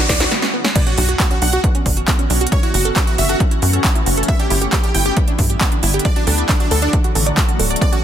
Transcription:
Already playing: D3 F#3 A3 F#4, riser
0.09 D2 B3 D5, kick, snare, open hi-hat
0.20 C#4 F#4, snare, closed hi-hat
0.31 B3, snare
0.42 C#4, snare
0.54 B3
0.65 C#4, snare
0.75 D3 B3 C#4 F#4 D5, kick, closed hi-hat, crash, sub drop
0.87 C#4 F#4, closed hi-hat
0.98 B1 D4 F#4, open hi-hat
1.09 F#4, closed hi-hat
1.20 B3 F#4, kick, clap, closed hi-hat
1.31 C#4 F#4, closed hi-hat
1.42 B1 D4 F#5, open hi-hat
1.53 F#4, closed hi-hat
1.64 B3, kick, closed hi-hat
1.75 C#4, closed hi-hat
1.86 F#1 D4, kick, open hi-hat
1.97 F#4, closed hi-hat
2.08 B3, kick, clap, closed hi-hat
2.19 C#4, closed hi-hat
2.30 B1 D4, open hi-hat
2.41 F#4, closed hi-hat
2.47 closed hi-hat
2.52 E3 A3 C#4 C#5, kick, closed hi-hat
2.63 E4 F#4, closed hi-hat
2.74 F#1 F#4, open hi-hat
2.85 A4, closed hi-hat
2.96 C#4 F#4, kick, clap, closed hi-hat
3.07 E4 F#4, closed hi-hat
3.18 F#1 F#4 E5, open hi-hat
3.29 F#4 A4, closed hi-hat
3.40 C#4, kick, closed hi-hat
3.51 E4, closed hi-hat
3.62 F#2 F#4, open hi-hat
3.73 A4, closed hi-hat
3.84 C#4, kick, clap, closed hi-hat
3.95 E4, closed hi-hat
4.06 F#1 F#4, open hi-hat
4.17 A4, closed hi-hat
4.23 closed hi-hat
4.28 D3 G3 B3 E4 E5, kick, closed hi-hat
4.39 D4 G4, closed hi-hat
4.50 G1 E4 G4, open hi-hat
4.62 G4, closed hi-hat
4.73 B3 G4, kick, clap, closed hi-hat
4.83 D4 G4, closed hi-hat
4.95 G1 E4 G5, open hi-hat
5.06 G4, closed hi-hat
5.17 B3, kick, closed hi-hat
5.28 D4, closed hi-hat
5.39 G2 E4, kick, open hi-hat
5.50 G4, closed hi-hat
5.61 B3, kick, clap, closed hi-hat
5.72 D4, closed hi-hat
5.83 G1 E4, open hi-hat
5.94 G4, closed hi-hat
5.99 closed hi-hat
6.05 F#3 A3 D4 F#4 D5, kick, closed hi-hat
6.16 D4 F#4, closed hi-hat
6.27 D2 D4 A4, open hi-hat
6.38 D5, closed hi-hat
6.49 D4, kick, clap, closed hi-hat
6.60 D4 F#4, closed hi-hat
6.71 D2 A4, open hi-hat
6.82 D4 D5, closed hi-hat
6.93 D4, kick, closed hi-hat
7.04 F#4, closed hi-hat
7.15 A1 A4, open hi-hat
7.26 D5, closed hi-hat
7.37 D4, kick, clap, closed hi-hat
7.48 F#4, closed hi-hat
7.59 D1 A4, open hi-hat
7.70 D5, closed hi-hat
7.76 closed hi-hat
7.81 B3 C#4 D5, kick, closed hi-hat
7.93 C#4 F#4, closed hi-hat

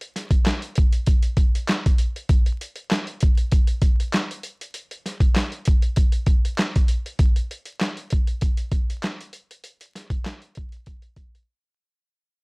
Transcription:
0.01 closed hi-hat
0.16 snare, closed hi-hat
0.31 kick, closed hi-hat
0.46 snare, clap, closed hi-hat
0.62 closed hi-hat
0.75 kick, closed hi-hat
0.92 closed hi-hat
1.06 kick, closed hi-hat
1.22 closed hi-hat
1.37 kick, closed hi-hat
1.55 closed hi-hat
1.68 snare, clap, closed hi-hat
1.86 kick, closed hi-hat
1.98 closed hi-hat
2.16 closed hi-hat
2.29 kick, closed hi-hat
2.46 closed hi-hat
2.61 closed hi-hat
2.76 closed hi-hat
2.91 snare, clap, closed hi-hat
3.07 closed hi-hat
3.20 kick, closed hi-hat
3.38 closed hi-hat
3.52 kick, closed hi-hat
3.67 closed hi-hat
3.82 kick, closed hi-hat
4.00 closed hi-hat
4.13 snare, clap, closed hi-hat
4.31 closed hi-hat
4.43 closed hi-hat
4.61 closed hi-hat
4.74 closed hi-hat
4.91 closed hi-hat
5.06 snare, closed hi-hat
5.20 kick, closed hi-hat
5.36 snare, clap, closed hi-hat
5.52 closed hi-hat
5.65 kick, closed hi-hat
5.82 closed hi-hat
5.96 kick, closed hi-hat
6.12 closed hi-hat
6.26 kick, closed hi-hat
6.45 closed hi-hat
6.58 snare, clap, closed hi-hat
6.76 kick, closed hi-hat
6.88 closed hi-hat
7.06 closed hi-hat
7.19 kick, closed hi-hat
7.36 closed hi-hat
7.51 closed hi-hat
7.65 closed hi-hat
7.80 snare, clap, closed hi-hat
7.97 closed hi-hat
8.10 kick, closed hi-hat
8.27 closed hi-hat
8.41 kick, closed hi-hat
8.57 closed hi-hat
8.72 kick, closed hi-hat
8.90 closed hi-hat
9.03 snare, clap, closed hi-hat
9.21 closed hi-hat
9.33 closed hi-hat
9.51 closed hi-hat
9.64 closed hi-hat
9.81 closed hi-hat
9.95 snare, closed hi-hat
10.10 kick, closed hi-hat
10.25 snare, clap, closed hi-hat
10.42 closed hi-hat
10.55 kick, closed hi-hat
10.72 closed hi-hat
10.86 kick, closed hi-hat
11.02 closed hi-hat
11.16 kick, closed hi-hat
11.35 closed hi-hat

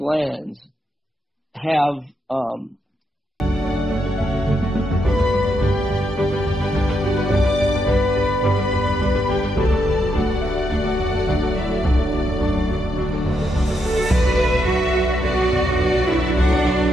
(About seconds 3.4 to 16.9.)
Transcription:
Already playing: F#1 F#3 A3 D4 F#4 A4 C#5 D5 F#5
3.62 F#1 F#2 A3 C#4 C#5
3.90 F#1 F#2 A3 C#4 C#5
4.05 F#2 A3 F#4
4.18 F#1 F#2 A3 C#4 E5, taiko low
4.33 F#2 A3 F#4, taiko low
4.47 F#1 F#2 A3, taiko mid
4.62 F#2 A3 F#4, taiko high
4.76 F#1 F#2 A3 C#4, taiko high
4.90 F#2 A3 F#4, taiko low
5.04 G1 G2 D3 G3 B3 D4 G4 B4 D5 B5, taiko
5.19 G2 G3 B4
5.32 G1 G2 G3 G4
5.47 G2 G3 B4, taiko low
5.60 G1 G2 G3 D4 G4 G5, taiko
5.88 G1 G2 G3 G4
6.16 G1 G2 G3 D4 G4 G5
6.31 G2 G3 B4
6.45 G1 G2 G3 G4, taiko low
6.60 G2 G3 B4, taiko low
6.73 G1 G2 G3 D4, taiko
6.88 G2 G3 B4
7.03 G1 G2 G3 F#4 G4 F#5
7.17 G2 G3 B4
7.30 G1 G2 G3 D4 D5 D6, taiko
7.44 G2 G3 B4
7.59 G1 G2 G3 D4 G4 D5
7.73 G2 G3 B4, taiko low
7.86 G1 G2 G3 D4 B4 B5, taiko
8.15 G1 G2 G3 G4
8.44 G1 G2 G3 D4 B4 B5
8.57 G2 G3 B4
8.72 G1 G2 G3 G4, taiko low
8.86 G2 G3 B4, taiko low
9.00 G1 G2 G3 D4, taiko
9.14 G2 G3 B4
9.28 G1 G2 G3 G4 G5
9.42 G2 G3 B4
9.56 D1 D2 D3 F#3 A3 D4 F#4 A4 D5 A5, taiko
9.71 D2 F#3 A4
9.84 D2 F#3 F#4
9.98 D2 F#3 A4, taiko low
10.12 D2 F#3 D4 F#4 F#5, taiko
10.41 D2 F#3 F#4 E5
10.70 D2 F#3 D4 F#4 F#5
10.84 D2 F#3 A4
10.97 D2 F#3 F#4, taiko low
11.13 D2 F#3 A4, taiko low
11.27 D2 F#3 D4, taiko
11.41 D2 F#3 A4
11.55 D2 F#3 E4 F#4 E5
11.68 D2 F#3 A4
11.83 D2 F#3 D4 D5, taiko, cymbal swell
11.97 D2 F#3 A4
12.12 D2 F#3 F#4
12.26 D2 F#3 A4, taiko low
12.40 D2 F#2 F#3 D4 C#6, taiko
12.69 D2 F#3 F#4
12.97 D2 F#3 D4
13.11 F#3 A4
13.25 D2 F#3 F#4 B4, taiko low
13.39 F#3 A4, taiko low
13.54 D2 F#3 D4, taiko
13.68 F#3 A4
13.82 D2 F#3 F#4 A4
13.96 F#3 A4
14.09 B1 D3 F#3 D4 F#4 B4 D5, taiko, impact
14.24 B1 F#3
14.38 B1 D3 A4 E5
14.52 B1 F#3, taiko low
14.66 B1 D3 F#4, taiko
14.94 B1 D3
15.22 B1 D3 B3 F#4 B4 D5
15.37 B1 F#3
15.51 B1 D3, taiko low
15.64 B1 F#3, taiko low
15.78 B1 D3 D5, taiko
15.92 B1 F#3
16.06 B1 D3 E4 E5
16.21 B1 F#3
16.36 B1 D3 D4 F#5, taiko
16.51 B1 F#3
16.65 B1 D3 D5
16.80 B1 F#3, taiko low

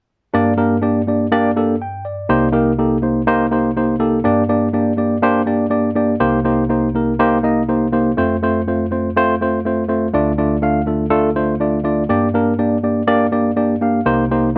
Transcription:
0.34 G2 A#3 D4 G4 D5
0.57 A#3 D4 G4 A#4
0.82 A#3 D4 G4 D5
1.07 A#3 D4 G4 D5
1.32 A#3 D4 G4 D5
1.56 A#3 D4 G4 A4
1.82 G5
2.05 D5
2.29 C2 C3 A#3 D#4 G4 C5
2.53 A#3 D#4 G4 A#4
2.79 A#3 D#4 G4 A4
3.02 A#3 D#4 G4 C5
3.27 A#3 D#4 G4 C5
3.51 A#3 D#4 G4 C5
3.77 A#3 D#4 G4 C5
4.00 A#3 D#4 G4 A4
4.24 G2 A#3 D4 G4 D5
4.49 A#3 D4 G4 D5
4.73 A#3 D4 G4 D5
4.97 A#3 D4 G4 D5
5.23 A#3 D4 G4 C5
5.46 A#3 D4 G4 D5
5.70 A#3 D4 G4 D5
5.95 A#3 D4 G4 D5
6.20 C2 C3 A#3 D#4 G4 C5
6.44 A#3 D#4 G4 C5
6.69 A#3 D#4 G4 C5
6.95 A#3 D#4 G4 A#4
7.19 A#3 D#4 G4 C5
7.43 A#3 D#4 G4 D#5
7.68 A#3 D#4 G4 C5
7.92 A#3 D#4 G4 C5
8.17 F2 A3 C4 F4 C5
8.43 A3 C4 F4 C5
8.67 A3 C4 F4 C5
8.91 A3 C4 F4 C5
9.17 A3 C4 F4 C5
9.41 A3 C4 F4 C5
9.65 A3 C4 F4 C5
9.88 A3 C4 F4 C5
10.13 D2 D3 A3 D4 F4 D5
10.38 A3 D4 F4 D5
10.62 A3 D4 F4 F5
10.86 A3 D4 F4 A4
11.10 A3 D4 F4 A4
11.36 A3 D4 F4 C5
11.60 A3 D4 F4 D5
11.84 A3 D4 F4 D5
12.09 G2 A#3 D4 G4 D5
12.34 A#3 D4 G4 A#4
12.59 A#3 D4 G4 D5
12.83 A#3 D4 G4 D5
13.07 A#3 D4 G4 D5
13.32 A#3 D4 G4 D5
13.56 A#3 D4 G4 D5
13.81 A#3 D4 G4 F5
14.06 C2 C3 A#3 D#4 G4 C5
14.31 A#3 D#4 G4 C5

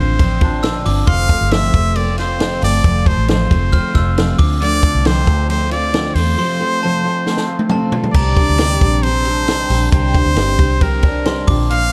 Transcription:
Already playing: A1 F3 C4 D4 F4 C5 F6
0.00 C4 D4
0.19 F3 C4 D4 F4, kick, ride
0.41 C4 D4 F4, kick, ride
0.62 A#2 F3 C4 D4 F4 E6, snare, ride
0.85 G1 F3 C4 D4 F4 D6, open hi-hat, ride
1.07 F1 F2 C3 F3 A3 C4 F4 F5 C6, kick, hi-hat pedal, ride
1.27 F3 A3 C4 F4, kick, ride
1.41 G1
1.50 F2 C3 F3 A3 C4 F4 E5, snare, ride
1.72 F1 A3 C4 F4, kick, ride
1.94 F3 A3 A#3 C4 F4 D5, ride
2.07 C4
2.16 F3 A3 C4 F4 C5, snare, ride
2.39 F2 C3 F3 A3 C4 F4, snare, ride
2.62 G1 F3 A3 C4 F4 D5, open hi-hat, ride
2.84 F1 F2 C3 F3 A3 C4 F4, kick, ride
3.06 F3 A3 C4 F4 C5, kick, ride
3.17 A1
3.28 F2 C3 F3 A3 C4 F4 C5, snare, ride
3.51 F1 F3 A3 C4 F4, kick, ride
3.72 F3 A3 C4 F4 F6, kick, ride
3.94 F1 F3 A3 C4 F4 E6, kick, snare, ride
4.17 F2 C3 F3 A3 C4 F4, snare, ride
4.39 D2 D3 A3 C4 F4 D6, kick, open hi-hat, ride
4.61 D3 F3 A3 C4 F4 D5, hi-hat pedal, ride
4.82 A3 C4 F4, kick, ride
4.95 C2
5.05 D3 F3 A3 C4 F4 C5, snare, ride
5.27 D2 A3 C4 F4, kick, ride
5.48 F3 A3 C4 F4 C5, ride
5.71 A3 C4 F4 D5, ride
5.93 D3 F3 A3 C4 F4, snare, ride
6.15 E2 A3 C4 F4 C5, open hi-hat, ride
6.39 F2 C3 F3 A3 C4 F4 C6
6.61 F3 A3 C4 F4
6.83 F2 C3 F3 A3 C4 F4 A5
7.05 F3 A3 C4 F4
7.26 F3 A3 C4 F4, snare
7.37 snare
7.48 F3 A3 C4 F4
7.59 high tom
7.69 F2 C3 F3 A3 C4 F4 A5, mid tom
7.92 F3 A3 C4 F4, floor tom
8.04 floor tom
8.13 C2 C3 G3 C4 G4 D5 A#5, kick, crash
8.17 D4
8.37 G3 C4 D4 G4, kick, ride
8.49 D2
8.58 C3 G3 A#3 C4 D4 G4, snare, ride
8.71 C4
8.81 A#1 G3 C4 D4 G4, kick, ride
9.03 G3 C4 D4 G4 C5, ride
9.25 C4 D4 G4, ride
9.48 C3 G3 C4 D4 G4, snare, ride
9.70 A#1 G3 C4 D4 G4, open hi-hat, ride
9.92 C2 C3 G3 C4 D4 G4 C5, kick, hi-hat pedal, ride
10.14 G3 C4 D4 G4, kick, ride
10.25 D2
10.36 G1 C3 G3 A#3 C4 D4 G4, snare, ride
10.48 C4
10.59 C2 G3 C4 D4 G4, kick, ride
10.81 G3 C4 D4 G4 A#4, kick, ride
11.03 D4 G4, kick, ride
11.07 C4
11.26 C3 G3 C4 D4 G4 C6, snare, ride
11.47 A#1 A#2 C4 D4 F4 D6, kick, open hi-hat, ride
11.69 A#2 F3 C4 D4 F4 F5, hi-hat pedal, ride

